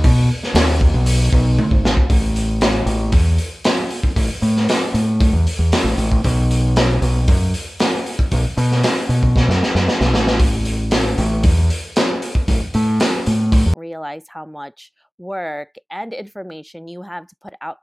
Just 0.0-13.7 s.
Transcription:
0.04 0.29 B2 loud
0.04 kick loud
0.04 open hi-hat medium
0.43 snare soft
0.54 0.91 D#2 loud
0.54 snare loud
0.54 open hi-hat medium
0.81 kick medium
0.94 1.30 B1 loud
1.06 open hi-hat medium
1.33 1.57 B1 medium
1.33 kick medium
1.59 high tom medium
1.71 1.95 G#1 loud
1.71 kick medium
1.85 snare medium
1.97 kick medium
2.10 2.83 A1 medium
2.10 kick loud
2.10 open hi-hat medium
2.36 open hi-hat medium
2.61 snare loud
2.61 open hi-hat medium
2.86 3.11 A1 medium
2.86 open hi-hat medium
3.12 3.37 E2 medium
3.12 kick loud
3.12 open hi-hat medium
3.38 open hi-hat medium
3.64 snare loud
3.64 open hi-hat medium
3.90 open hi-hat soft
4.03 kick medium
4.16 4.29 A1 medium
4.16 kick medium
4.16 open hi-hat medium
4.42 4.67 A2 medium
4.42 open hi-hat medium
4.57 snare soft
4.69 snare loud
4.69 open hi-hat medium
4.94 5.31 A2 medium
4.94 open hi-hat medium
5.21 kick loud
5.21 open hi-hat medium
5.33 5.45 E2 medium
5.47 open hi-hat medium
5.59 5.71 E2 medium
5.72 snare loud
5.72 open hi-hat medium
5.84 5.97 A1 loud
5.98 6.22 A1 medium
5.98 open hi-hat medium
6.12 kick medium
6.24 6.98 B1 medium
6.24 kick loud
6.24 open hi-hat medium
6.51 open hi-hat soft
6.76 snare loud
6.76 open hi-hat medium
7.02 7.26 B1 medium
7.02 open hi-hat medium
7.28 7.52 F#2 medium
7.28 kick loud
7.28 open hi-hat medium
7.54 open hi-hat medium
7.80 snare loud
7.80 open hi-hat medium
8.06 open hi-hat soft
8.19 kick medium
8.32 8.44 B1 medium
8.32 kick medium
8.32 open hi-hat medium
8.57 8.82 B2 medium
8.57 open hi-hat medium
8.72 snare soft
8.84 snare loud
8.84 open hi-hat medium
9.09 9.46 B2 medium
9.09 open hi-hat medium
9.23 kick medium
9.36 kick loud
9.36 snare medium
9.48 9.60 F#2 medium
9.48 snare medium
9.63 snare medium
9.75 9.87 F#2 medium
9.75 snare medium
9.88 snare medium
10.01 10.14 B1 medium
10.01 snare medium
10.14 11.14 A1 medium
10.14 snare medium
10.27 snare medium
10.40 kick loud
10.40 open hi-hat medium
10.65 open hi-hat medium
10.91 snare loud
10.91 open hi-hat medium
11.18 11.42 A1 medium
11.18 open hi-hat medium
11.43 11.68 E2 medium
11.43 kick loud
11.43 open hi-hat medium
11.70 open hi-hat medium
11.96 snare loud
11.96 open hi-hat medium
12.22 open hi-hat medium
12.35 kick medium
12.48 12.60 A1 medium
12.48 kick loud
12.48 open hi-hat medium
12.74 12.99 A2 medium
12.74 open hi-hat soft
13.00 snare loud
13.00 open hi-hat medium
13.26 13.63 A2 medium
13.26 open hi-hat medium
13.52 kick loud
13.52 open hi-hat medium
13.66 13.74 E2 medium

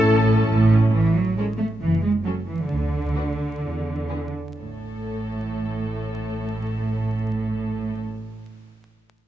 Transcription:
0.00 0.43 A2 medium
0.00 0.68 A3 medium
0.00 0.26 C#4 medium
0.00 0.25 E4 medium
0.00 0.68 A4 medium
0.00 0.71 A4 loud
0.00 0.71 A4 medium
0.00 0.70 C#5 medium
0.00 0.69 A5 loud
0.04 0.43 A1 medium
0.26 0.70 C#4 medium
0.26 0.70 E4 medium
0.49 0.88 A1 medium
0.49 0.88 A2 medium
0.71 0.93 C#4 medium
0.71 0.93 E4 medium
0.93 1.30 A1 medium
0.93 1.14 E3 medium
1.15 1.37 F#3 medium
1.37 1.45 G#3 medium
1.37 1.46 C#4 soft
1.37 1.45 A4 soft
1.37 1.46 C#5 soft
1.58 1.66 A3 medium
1.81 2.18 F#1 medium
1.81 2.03 E3 medium
2.03 2.11 G#3 medium
2.25 2.33 F#3 medium
2.25 2.34 C#4 soft
2.25 2.34 A4 soft
2.25 2.34 C#5 soft
2.47 2.69 E3 medium
2.70 3.07 D2 medium
2.70 4.30 D3 medium
3.14 3.22 D4 soft
3.14 3.23 F#4 soft
3.14 3.23 B4 soft
3.61 4.01 E2 medium
4.09 4.17 B3 soft
4.09 4.17 G#4 soft
4.09 4.17 B4 soft
4.58 7.97 A1 soft
4.58 7.97 A2 soft
4.58 7.98 A3 soft
4.58 7.98 A4 soft
4.58 7.97 C#5 soft

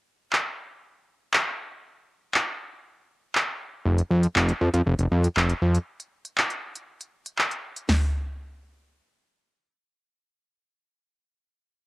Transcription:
0.33 clap loud
1.34 clap loud
2.34 clap loud
3.35 clap loud
3.85 4.02 F1 loud
3.98 closed hi-hat medium
4.11 4.27 F2 medium
4.23 closed hi-hat medium
4.36 4.52 F1 loud
4.36 clap loud
4.49 closed hi-hat medium
4.61 4.69 F2 medium
4.74 4.82 F2 loud
4.74 closed hi-hat medium
4.86 4.95 F1 loud
4.99 5.07 F1 medium
4.99 closed hi-hat medium
5.12 5.28 F2 medium
5.24 closed hi-hat medium
5.37 5.53 F1 loud
5.37 clap loud
5.49 closed hi-hat medium
5.62 5.78 F2 loud
5.75 closed hi-hat medium
6.00 closed hi-hat medium
6.25 closed hi-hat medium
6.38 clap loud
6.50 closed hi-hat soft
6.75 closed hi-hat medium
7.01 closed hi-hat medium
7.26 closed hi-hat medium
7.38 clap loud
7.51 closed hi-hat medium
7.76 closed hi-hat medium
7.89 snare medium
7.89 floor tom loud
7.89 open hi-hat medium

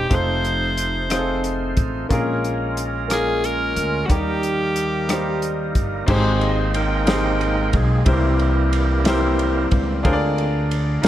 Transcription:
0.00 0.14 G#2 medium
0.00 0.09 C4 medium
0.00 0.10 D#4 medium
0.00 0.13 G4 medium
0.00 0.17 G4 medium
0.00 0.14 G#4 medium
0.00 0.12 C5 medium
0.00 0.14 D#5 medium
0.00 0.14 G5 soft
0.09 1.73 F1 medium
0.09 2.08 A3 medium
0.09 0.78 C4 medium
0.09 0.78 D#4 medium
0.09 2.07 D#4 soft
0.09 0.78 F4 soft
0.09 2.08 F4 soft
0.09 0.79 A4 medium
0.09 2.07 C5 medium
0.09 0.79 C5 medium
0.09 kick medium
0.09 closed hi-hat medium
0.15 1.46 C5 medium
0.45 closed hi-hat soft
0.78 closed hi-hat medium
1.10 1.78 C4 medium
1.10 1.78 D#4 medium
1.10 1.79 F4 medium
1.10 1.18 G#4 soft
1.10 1.79 C5 medium
1.10 cross-stick medium
1.10 closed hi-hat medium
1.18 1.82 A4 medium
1.44 closed hi-hat soft
1.77 2.08 A1 medium
1.77 kick medium
1.77 closed hi-hat medium
2.09 3.73 A#1 medium
2.09 3.06 A#2 medium
2.09 4.07 G#3 medium
2.09 2.77 A#3 medium
2.09 2.78 C#4 medium
2.09 4.06 C#4 medium
2.09 2.78 F4 medium
2.09 4.06 F4 medium
2.09 2.79 G#4 medium
2.09 4.06 A#4 medium
2.09 2.79 A#4 medium
2.09 kick medium
2.09 closed hi-hat medium
2.44 closed hi-hat soft
2.77 closed hi-hat medium
3.08 3.77 A#3 medium
3.08 3.77 C#4 soft
3.08 3.77 F4 soft
3.08 3.78 G#4 soft
3.08 3.78 A#4 medium
3.08 cross-stick medium
3.08 closed hi-hat medium
3.13 3.47 G#4 medium
3.44 4.07 A#4 medium
3.44 closed hi-hat soft
3.76 4.07 D2 medium
3.76 closed hi-hat medium
4.06 5.71 D#2 medium
4.06 5.05 D#3 soft
4.06 4.76 G3 medium
4.06 4.77 A#3 soft
4.06 4.77 D#4 soft
4.06 4.13 F#4 soft
4.06 kick medium
4.06 closed hi-hat medium
4.11 6.06 G3 medium
4.11 6.05 A#3 soft
4.11 6.05 D#4 soft
4.11 4.78 G4 medium
4.11 5.43 G4 medium
4.11 4.17 G#4 soft
4.11 4.78 A#4 medium
4.18 6.09 A#4 medium
4.43 closed hi-hat soft
4.76 closed hi-hat medium
5.09 5.76 G3 medium
5.09 5.76 A#3 medium
5.09 5.77 D#4 medium
5.09 5.78 G4 medium
5.09 5.78 C5 medium
5.09 cross-stick medium
5.09 closed hi-hat medium
5.42 closed hi-hat soft
5.75 6.06 G1 medium
5.75 kick medium
5.75 closed hi-hat medium
6.07 7.70 G#1 loud
6.07 7.04 G#2 medium
6.07 8.03 G#3 soft
6.07 8.03 A#3 medium
6.07 6.75 C4 medium
6.07 8.03 C4 medium
6.07 6.75 D#4 medium
6.07 6.75 G4 medium
6.07 6.76 G#4 medium
6.07 6.76 C5 medium
6.07 kick loud
6.07 crash medium
6.41 6.59 D#5 medium
6.41 ride soft
6.59 6.76 C5 medium
6.74 7.71 D#4 medium
6.74 7.78 A#4 medium
6.74 7.70 G5 medium
6.74 ride medium
7.06 7.74 C4 medium
7.06 7.74 D#4 medium
7.06 7.75 G4 medium
7.06 7.75 G#4 medium
7.06 7.75 C5 medium
7.06 snare medium
7.06 ride medium
7.41 ride soft
7.73 8.04 B1 medium
7.73 8.05 G#4 medium
7.73 kick medium
7.73 ride medium
8.05 9.68 C2 loud
8.05 9.02 C3 medium
8.05 10.00 E3 medium
8.05 10.01 G3 soft
8.05 10.01 A#3 medium
8.05 8.73 C4 medium
8.05 8.73 E4 medium
8.05 9.69 E4 medium
8.05 8.74 G4 medium
8.05 9.69 G4 medium
8.05 8.74 A#4 medium
8.05 9.69 A#4 medium
8.05 8.75 C5 medium
8.05 kick loud
8.05 ride medium
8.39 ride soft
8.73 ride medium
9.04 9.72 C4 medium
9.04 9.73 E4 medium
9.04 9.73 G4 medium
9.04 9.73 A#4 medium
9.04 9.74 C5 medium
9.04 snare medium
9.04 ride medium
9.39 ride soft
9.71 10.02 C#2 medium
9.71 kick medium
9.71 ride medium
10.03 11.00 D2 loud
10.03 10.48 D3 medium
10.03 11.00 D3 medium
10.03 10.48 G#3 soft
10.03 10.48 C4 medium
10.03 10.71 D4 medium
10.03 10.71 F4 medium
10.03 10.72 G#4 medium
10.03 10.72 A#4 medium
10.03 10.12 C5 medium
10.03 kick loud
10.03 ride medium
10.13 10.76 D5 loud
10.38 ride soft
10.71 ride medium
11.02 11.07 D#2 medium
11.02 11.07 C#3 medium
11.02 11.07 F3 medium
11.02 11.07 D#4 medium
11.02 11.07 F4 medium
11.02 11.07 G#4 medium
11.02 11.07 A#4 medium
11.02 ride medium

